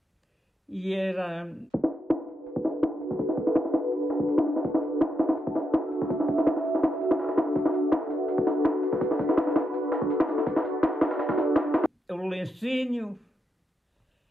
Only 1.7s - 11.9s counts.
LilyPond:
<<
  \new Staff \with { instrumentName = "Ambient pad" } { \time 4/4 \key b \minor \tempo 4 = 165 << { b'1~ | b'1 | e''1~ | e''1 |
b'1~ | b'1 | d''1 | } \\ { <d' fis' a'>1~ | <d' fis' a'>1~ | <d' fis' a'>1~ | <d' fis' a'>1~ |
<d' fis' a'>1~ | <d' fis' a'>1~ | <d' fis' a'>1 | } >> }
  \new DrumStaff \with { instrumentName = "Drums" } \drummode { \time 4/4 <hh hho bd>16 sn16 <hh hho>8 <hh hho sn>16 sn16 <hh hho>8 <hh hho>16 <hh bd>16 <hh hho sn>8 <hh hho sn>8 <hh hho>16 <bd sn>16 | <hh hho bd>16 <hh sn>16 <hh hho bd>16 sn16 <hh hho sn>16 sn16 <hh hho sn>16 hh16 <hh hho>16 hh16 <hh hho sn>16 <hh bd>16 <hh hho>16 <hh sn>16 <hh hho sn>16 sn16 | <hh hho bd>16 sn16 <hh hho>8 <hh hho sn>16 <hh sn>16 <hh hho sn>16 <hho sn>16 <hh hho>16 <hh bd>16 <hh hho sn>8 <hh hho sn>8 <hh hho>16 <bd sn>16 | <hh hho bd>16 <hh sn>16 <hh hho bd>16 sn16 <hh hho sn>16 sn16 <hh hho>16 sn16 <hh hho sn>16 <hh sn>16 <hh hho>16 <hho sn>16 <hh sn>32 <hh sn>32 <hh hho sn>16 <hh hho sn>16 sn16 |
<hh hho bd>16 sn16 <hh hho>8 <hh hho sn>16 <hh sn>16 <hh hho>8 <hh hho>16 <hh bd>16 <hh hho sn>8 <hh hho sn>8 <hh hho>16 <bd sn>16 | <hh hho bd>16 <hh sn>16 <hh hho bd>16 sn16 <hh hho sn>16 sn16 <hh hho sn>16 hh16 <hh hho>16 hh16 <hh hho sn>16 <hh bd>16 <hh hho>16 <hh sn>16 <hh hho sn>16 sn16 | <hh hho bd>16 sn16 <hh hho>8 <hh hho sn>16 <hh sn>16 <hh hho sn>16 <hh sn>16 <hh hho sn>16 <hh bd sn>16 <hh hho sn>8 <hh hho sn>8 <hh hho sn>8 | }
>>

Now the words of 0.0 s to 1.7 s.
e era